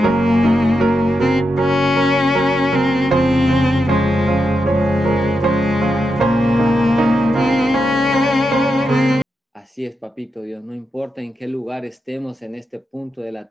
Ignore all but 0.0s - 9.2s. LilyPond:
<<
  \new Staff \with { instrumentName = "Grand piano" } { \time 4/4 \key bes \minor \tempo 4 = 78 <ges des' bes'>8 <ges des' ees'>8 <ges des' bes'>8 <des ges bes'>8 <ges des' bes'>8 <ges des' bes'>8 <ges des' bes'>8 <des ges bes'>8 | <des f c''>8 <des f c''>8 <f des' c''>8 <f des' f'>8 <f des' des''>8 <f des' bes'>8 <f des' c''>8 <f des' f'>8 | <bes des' c''>8 <bes des' ees'>8 <bes des' ees'>8 <des bes f'>8 <bes des' c''>8 <bes des' c''>8 <bes des' c''>8 <des bes aes'>8 | }
  \new Staff \with { instrumentName = "Grand piano" } { \clef bass \time 4/4 \key bes \minor <ges,, ges,>1 | <f,, f,>1 | <bes,, bes,>1 | }
  \new Staff \with { instrumentName = "Cello" } { \time 4/4 \key bes \minor bes4. c'8 des'4. c'8 | c'4 aes4 aes4 aes4 | bes4. c'8 des'4. c'8 | }
  \new Staff \with { instrumentName = "Tonewheel organ" } { \time 4/4 \key bes \minor ges'1 | <f, f'>1 | bes'1 | }
  \new Staff \with { instrumentName = "Tonewheel organ" } { \clef bass \time 4/4 \key bes \minor << { bes1 | aes1~ | aes1 | } \\ { des1~ | des1~ | des1 | } >> }
>>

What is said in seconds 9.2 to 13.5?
Así es, papito Dios, no importa en qué lugar estemos en este punto de la